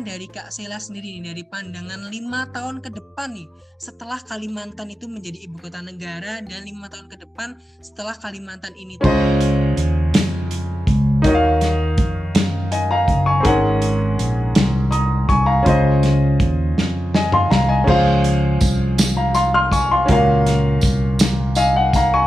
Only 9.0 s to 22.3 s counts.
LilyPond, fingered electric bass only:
\new Staff \with { instrumentName = "Fingered electric bass" } { \clef bass \time 6/8 \key des \major \tempo 4. = 54 des,4 ees,8 f,4 des,8 | ees,4 f,8 ges,4 ges,,8 | aes,,4 bes,,8 c,4 c,8 | des,4 ees,8 f,4 c,8 |
des,4 c,2 | des,4 c,2 | }